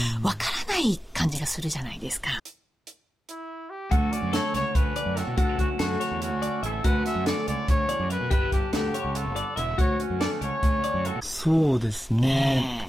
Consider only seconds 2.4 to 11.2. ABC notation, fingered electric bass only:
X:1
M:7/8
L:1/16
Q:1/4=143
K:D
V:1 name="Fingered electric bass" clef=bass
z12 z2 | D,,2 z F,,2 z C,, z D,,2 z F,,2 B,, | D,,2 D,, z F,,2 z E,,2 D,,2 z A,,,2 | D,,2 z F,,2 z C,, z D,,2 z F,,2 B,, |
G,,,2 G,,, z D,,2 z C,,2 G,,,2 z E,,,2 | D,,2 z F,,2 z C,, z D,,2 z F,,2 B,, |]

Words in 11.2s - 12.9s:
そうですね。